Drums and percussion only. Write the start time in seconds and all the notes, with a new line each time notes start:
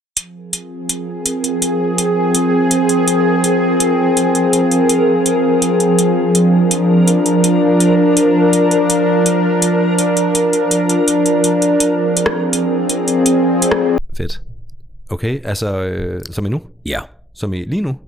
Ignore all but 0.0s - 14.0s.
0.17 closed hi-hat
0.53 closed hi-hat
0.89 closed hi-hat
1.26 closed hi-hat
1.44 closed hi-hat
1.62 closed hi-hat
1.98 closed hi-hat
2.35 closed hi-hat
2.71 closed hi-hat
2.89 closed hi-hat
3.08 closed hi-hat
3.44 closed hi-hat
3.80 closed hi-hat
4.17 closed hi-hat
4.35 closed hi-hat
4.53 closed hi-hat
4.71 closed hi-hat
4.89 closed hi-hat
5.26 closed hi-hat
5.62 closed hi-hat
5.80 closed hi-hat
5.99 closed hi-hat
6.35 closed hi-hat
6.71 closed hi-hat
7.08 closed hi-hat
7.26 closed hi-hat
7.44 closed hi-hat
7.80 closed hi-hat
8.17 closed hi-hat
8.53 closed hi-hat
8.71 closed hi-hat
8.90 closed hi-hat
9.26 closed hi-hat
9.62 closed hi-hat
9.99 closed hi-hat
10.17 closed hi-hat
10.35 closed hi-hat
10.53 closed hi-hat
10.71 closed hi-hat
10.89 closed hi-hat
11.08 closed hi-hat
11.26 closed hi-hat
11.44 closed hi-hat
11.62 closed hi-hat
11.80 closed hi-hat
12.17 closed hi-hat
12.26 cross-stick
12.53 closed hi-hat
12.89 closed hi-hat
13.08 closed hi-hat
13.26 closed hi-hat
13.62 closed hi-hat
13.71 cross-stick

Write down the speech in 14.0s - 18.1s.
Fedt. Okay, altså øh, som i nu? Ja, Som i lige nu?